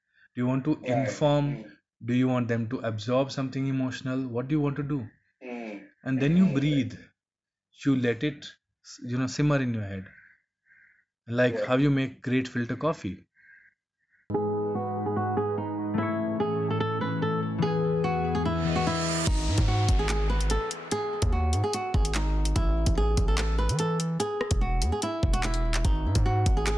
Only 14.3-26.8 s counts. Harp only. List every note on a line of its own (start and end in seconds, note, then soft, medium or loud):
14.30 16.03 G#3 medium
14.30 15.19 B3 soft
14.30 15.94 D#4 medium
14.30 15.97 B4 medium
15.94 17.73 A3 medium
15.98 18.59 E4 medium
16.02 17.94 C#5 medium
17.58 18.63 E3 medium
17.63 18.65 B3 medium
17.67 19.94 G#4 medium
18.64 19.32 E3 soft
18.64 21.76 B3 soft
18.68 20.46 D#5 medium